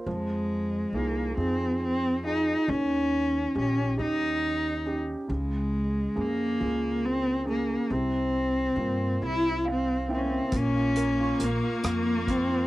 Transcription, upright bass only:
0.06 F2
0.93 C2
1.37 F2
2.68 D#2
3.56 A#1
3.99 D#2
5.30 C#2
6.17 F2
6.61 C#2
7.90 C2
8.76 G2
9.22 C2
10.52 A#1
11.40 A#1
11.84 F2

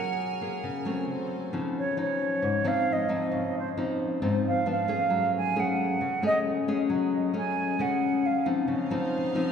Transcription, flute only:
Already playing: F#5
1.78 C#5
2.01 C#5
2.67 F5
2.93 D#5
3.59 C5
4.48 F5
4.71 F5
5.37 G#5
5.59 F#5
6.26 D#5
7.37 G#5
7.81 F#5
8.26 F5

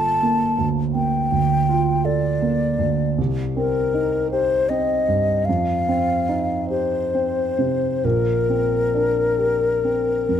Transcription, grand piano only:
Already playing: G1 A#3 F4 A4
0.23 A#3
0.59 D2
0.95 A#3
1.32 D2
1.69 F4
2.05 A4
2.42 A#3
2.79 D2
3.18 C2
3.57 C4
3.94 D#4
4.33 G4
4.70 C4
5.08 G2
5.49 F2
5.89 C4
6.29 D#4
6.70 G4
7.14 C4
7.59 C3
8.04 A#1
8.50 C4
8.95 D4
9.38 G4
9.84 C4
10.29 F2

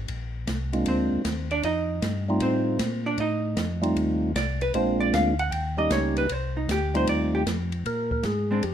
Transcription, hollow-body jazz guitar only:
0.88 C4 C5
1.52 D4 D5
1.65 D#4 D#5
2.42 C4 C5
3.06 D4 D5
3.20 D#4 D#5
4.36 D5
4.62 B4
4.75 C5
5.00 D5
5.14 F5
5.39 F#5
5.52 G5
5.78 D#5
5.92 C#5
6.18 B4
6.32 C5
6.57 D#4
6.71 G4
6.97 C5
7.09 D5
7.35 G4
8.51 G#3 C4 D4

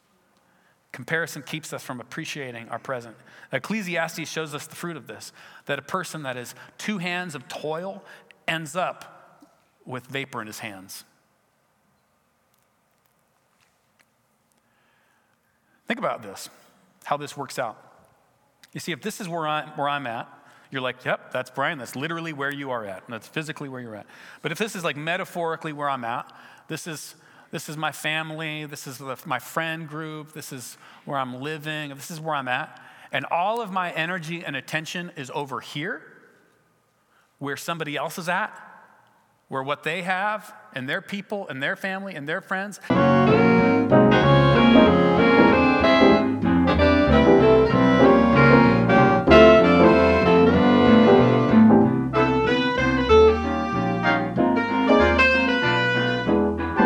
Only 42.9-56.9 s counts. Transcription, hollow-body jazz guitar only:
42.95 D#3 F#3 C#4 F4
43.26 D#3 F#3 C#4 F4
43.58 G#2 F#3 C4
43.62 D#4
43.90 G#2 F#3 C4 D#4
44.23 C#3 F3 G#3 C4
44.55 C#3 F3 G#3 C4
44.85 C#3 F3 G#3 C4
45.17 C#3 F3 G#3 C4
45.49 E3 C4 D4 G#4
45.81 E3 C4 D4 G#4
46.11 E3 C4 D4 G#4
46.43 E3 C4 D4 G#4
46.76 A2 G3 C4 D4
47.06 A2 G3 C4 D4
47.37 A2 G3 C4 D4
47.69 A2 G3 C4 D4
48.01 D#3 C#4 G4 C5
48.31 D#3 C#4 G4 C5
48.64 D#3 C#4 G4 C5
48.95 D#3 C#4 G4 C5
49.27 D3 G3 C4 F4
49.59 D3 G3 C4 F4
49.91 D3 G3 C4 F4
50.24 D3 G3 C4 F4
50.53 G3 B3 F4 A4
50.87 G3 B3 F4 A4
51.17 G3 B3 F4 A4
51.49 G3 B3 F4 A4
51.83 C3 E3 B3
51.87 D4
52.15 C3 E3 B3 D4
52.46 C3 E3 B3
52.51 D4
52.79 C3 E3 B3 D4
53.11 D#3 G3 C#4 F4
53.43 D#3 G3 C#4 F4
53.73 D#3 G3 C#4 F4
54.06 D#3 G3 C#4 F4
54.37 G#3 C4 F4 A#4
54.68 G#3 C4 F4 A#4
55.00 G#3 C4 F4 A#4
55.32 G#3 C4 F4 A#4
55.64 B2 A3 D4 F4
55.94 B2 A3 D4 F4
56.26 E3 D4 G#4 B4
56.58 E3 D4 G#4 B4

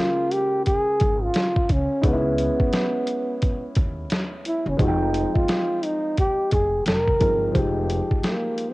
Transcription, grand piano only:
Already playing: C#3 G#3 A#3 F4 C5
2.02 G#3 B3 C#4 D#4
2.06 D#4
2.13 E4
4.77 F3 G#3 C4 D#4
4.82 F#4
4.88 G5
7.19 F3 G#3 C4 D#4 A#4
7.52 F3 G#3 D#4 C5
7.57 G4

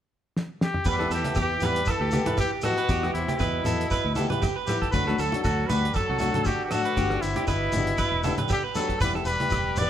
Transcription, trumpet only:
0.63 G4
0.89 B4
1.14 G4
1.40 G4
1.65 B4
1.90 A4
2.40 G4
2.65 F#4
3.14 E4
3.38 E4
4.66 G4
4.91 B4
5.21 A4
5.44 A4
5.67 B4
5.95 A4
6.46 G4
6.64 G4
6.72 F#4
7.21 E4
7.49 E4
8.52 G4
8.75 A4
9.01 B4
9.26 B4
9.78 D5

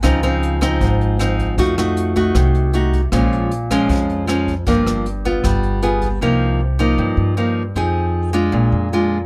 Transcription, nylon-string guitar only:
0.03 C#3 F3 C4 D#4
0.23 F3 C4 D#4
0.61 F3 C4 D#4
0.81 G#2
1.19 F3 C4 D#4
1.58 F3 A3 D#4 F#4
1.78 A3 D#4 F#4
2.16 A3 D#4 F#4
2.36 C3
2.74 A3 D#4 F#4
3.12 A#2 F3 G#3 C#4
3.71 F3 G#3 C#4
3.89 F2
4.27 F3 G#3 C#4
4.67 G2 F3 A#3 D4
5.25 B3 F4
5.44 G3
5.83 B3 F4 G#4
6.22 C3 F3 A#3 D#4
6.79 F3 A#3 D#4
6.99 G2
7.37 F3 A#3 D#4
7.76 F3 C4 D#4 G#4
8.33 G#3 D4 F4
8.52 A#2
8.93 G#3 D4 F4

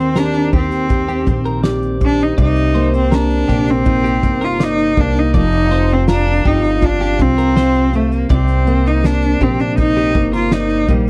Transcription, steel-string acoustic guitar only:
Already playing: D#3 C4 D#4
0.16 G4
0.53 C4
0.90 G4
1.27 C4
1.64 G4
2.01 C4
2.38 C3
2.75 A#3
3.49 A#3
3.86 D#4
4.23 A#3
4.60 D#4
4.97 A#3
5.34 F3
5.71 C4
6.08 F4
6.45 C4
6.81 F4
7.19 C4
7.56 F4
7.93 C4
8.29 C3
8.67 A#3
9.41 A#3
9.77 D#4
10.15 A#3
10.52 D#4
10.88 A#3

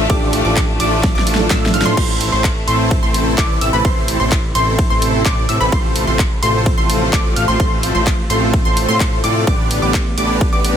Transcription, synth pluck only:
0.10 D6
0.45 D6
0.80 D6
1.15 D6
1.50 E6
1.74 F6
1.85 C6
1.97 C6
2.32 C6
2.68 C6
3.03 C6
3.38 D6
3.61 E6
3.73 B5
3.85 C6
4.20 C6
4.55 C6
4.90 C6
5.25 D6
5.49 E6
5.61 B5
5.72 C6
6.07 C6
6.43 C6
6.78 C6
7.13 D6
7.36 F6
7.48 C6
7.60 C6
7.95 C6
8.30 C6
8.65 C6
8.89 C6
9.24 D6
9.47 D6
9.82 D6
10.18 D6
10.53 D6

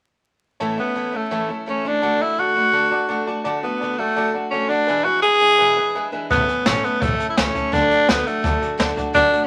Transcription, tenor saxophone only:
0.80 B3
1.16 A3
1.70 C#4
1.87 D4
2.22 E4
2.40 F#4
3.63 B3
3.99 A3
4.51 C#4
4.69 D4
5.05 F#4
5.22 G#4
6.31 B3
6.67 C#4
6.85 B3
7.02 A3
7.30 E4
7.38 C#4
7.72 D4
8.09 B3
8.27 A3
9.15 D4

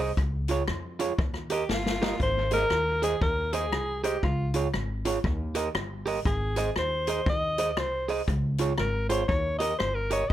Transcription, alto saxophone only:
1.52 G4
1.72 F4
2.22 C5
2.53 A#4
3.03 G#4
3.22 A#4
3.53 G#4
4.04 G4
4.24 F4
6.26 G#4
6.78 C5
7.29 D#5
7.79 C5
8.79 A#4
9.09 C5
9.28 C#5
9.58 D#5
9.78 C5
9.94 A#4
10.13 C#5
10.29 D#5

